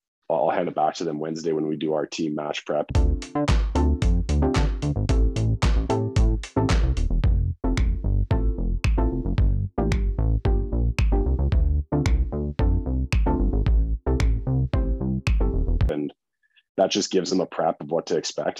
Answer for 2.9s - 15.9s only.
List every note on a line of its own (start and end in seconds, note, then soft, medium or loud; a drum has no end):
2.95 3.13 D2 loud
2.95 3.42 C4 medium
2.95 3.42 D4 medium
2.95 3.42 F4 medium
2.95 3.42 A4 loud
2.95 kick loud
2.95 closed hi-hat medium
3.22 closed hi-hat medium
3.35 3.44 D3 loud
3.49 kick loud
3.49 snare medium
3.49 clap loud
3.49 closed hi-hat medium
3.75 3.93 D2 medium
3.75 4.14 C4 medium
3.75 4.14 D4 medium
3.75 4.14 F4 medium
3.75 4.14 A4 medium
3.75 closed hi-hat medium
4.02 4.20 F2 medium
4.02 kick loud
4.02 closed hi-hat medium
4.29 4.47 D2 medium
4.29 closed hi-hat medium
4.42 4.81 C4 loud
4.42 4.81 D4 medium
4.42 4.81 F4 medium
4.42 4.81 G4 loud
4.55 4.65 D3 loud
4.55 kick loud
4.55 snare medium
4.55 clap loud
4.55 closed hi-hat medium
4.82 4.92 D2 medium
4.82 closed hi-hat soft
4.96 5.05 G#1 loud
5.09 5.27 A1 loud
5.09 5.56 C4 medium
5.09 5.56 E4 medium
5.09 5.56 G4 medium
5.09 5.56 A4 medium
5.09 kick loud
5.09 closed hi-hat medium
5.36 5.54 A1 loud
5.36 closed hi-hat medium
5.63 kick loud
5.63 snare loud
5.63 clap loud
5.63 closed hi-hat medium
5.76 5.85 A1 loud
5.89 6.08 A2 loud
5.89 6.28 C4 medium
5.89 6.29 E4 medium
5.89 6.29 G4 medium
5.89 6.29 A4 loud
5.89 closed hi-hat medium
6.16 6.35 A2 loud
6.16 kick loud
6.16 closed hi-hat medium
6.43 closed hi-hat medium
6.56 6.66 A1 medium
6.56 6.95 C4 medium
6.56 6.96 E4 medium
6.56 6.96 G4 medium
6.56 6.96 A4 loud
6.70 kick loud
6.70 snare medium
6.70 clap loud
6.70 closed hi-hat medium
6.83 6.93 C2 medium
6.97 7.06 D#1 medium
6.97 closed hi-hat soft
7.10 7.19 E1 medium
7.24 7.51 F1 loud
7.24 kick loud
7.64 7.73 F1 medium
7.64 8.03 C4 medium
7.64 8.03 E4 medium
7.64 8.03 F4 medium
7.64 8.03 A4 medium
7.77 7.95 E1 medium
7.77 finger snap loud
7.77 kick loud
8.04 8.22 G1 medium
8.31 8.49 A1 loud
8.31 8.70 C4 medium
8.31 8.70 E4 medium
8.31 8.70 F4 medium
8.31 8.70 A4 loud
8.31 kick loud
8.58 8.76 F1 medium
8.84 finger snap loud
8.84 kick medium
8.97 9.07 A1 loud
8.97 9.38 C4 medium
8.97 9.38 E4 medium
8.97 9.38 F4 medium
8.97 9.38 A4 loud
9.12 9.20 F1 medium
9.25 9.34 F#1 medium
9.38 9.65 G1 loud
9.38 kick loud
9.78 9.93 A1 medium
9.78 10.17 A#3 medium
9.78 10.17 D4 medium
9.78 10.17 F4 medium
9.78 10.17 G4 medium
9.92 10.10 G1 loud
9.92 finger snap loud
9.92 kick loud
10.18 10.37 A1 loud
10.45 10.63 G1 medium
10.45 10.84 A#3 loud
10.45 10.84 D4 medium
10.45 10.84 F4 medium
10.45 10.84 G4 loud
10.45 kick loud
10.72 10.90 A#1 medium
10.99 finger snap loud
10.99 kick loud
11.12 11.21 G1 medium
11.12 11.52 A#3 medium
11.12 11.52 D4 medium
11.12 11.52 F4 medium
11.12 11.52 G4 medium
11.25 11.35 C2 medium
11.39 11.48 C#2 medium
11.52 11.79 D2 loud
11.52 kick loud
11.92 12.02 D2 loud
11.92 12.31 C4 medium
11.92 12.31 D4 medium
11.92 12.31 F4 medium
11.92 12.31 A4 medium
12.06 12.24 C2 medium
12.06 finger snap loud
12.06 kick loud
12.32 12.51 D2 medium
12.59 12.77 F2 medium
12.59 12.98 C4 medium
12.59 12.98 D4 medium
12.59 12.98 F4 medium
12.59 12.98 A4 medium
12.59 kick loud
12.86 13.04 C2 medium
13.12 finger snap loud
13.12 kick loud
13.26 13.35 D2 medium
13.26 13.66 C4 loud
13.26 13.66 D4 medium
13.26 13.66 F4 medium
13.26 13.67 A4 loud
13.40 13.49 G1 medium
13.53 13.62 G#1 medium
13.66 13.94 A1 loud
13.66 kick loud
14.06 14.16 C2 medium
14.06 14.45 C4 medium
14.06 14.46 E4 medium
14.06 14.46 G4 medium
14.06 14.46 A4 medium
14.20 14.38 A1 medium
14.20 finger snap loud
14.20 kick loud
14.47 14.65 C2 medium
14.73 14.92 A1 medium
14.73 15.12 C4 loud
14.73 15.12 E4 medium
14.73 15.13 G4 medium
14.73 15.13 C5 loud
14.73 kick loud
15.00 15.18 C2 medium
15.27 finger snap loud
15.27 kick loud
15.40 15.50 G1 medium
15.40 15.81 C4 medium
15.40 15.81 E4 medium
15.40 15.81 G4 medium
15.40 15.81 A4 medium
15.54 15.63 D#1 medium
15.67 15.76 E1 medium
15.81 15.89 F1 loud
15.81 kick loud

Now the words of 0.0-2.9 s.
I'll hand it back to them Wednesday when we do our team match prep.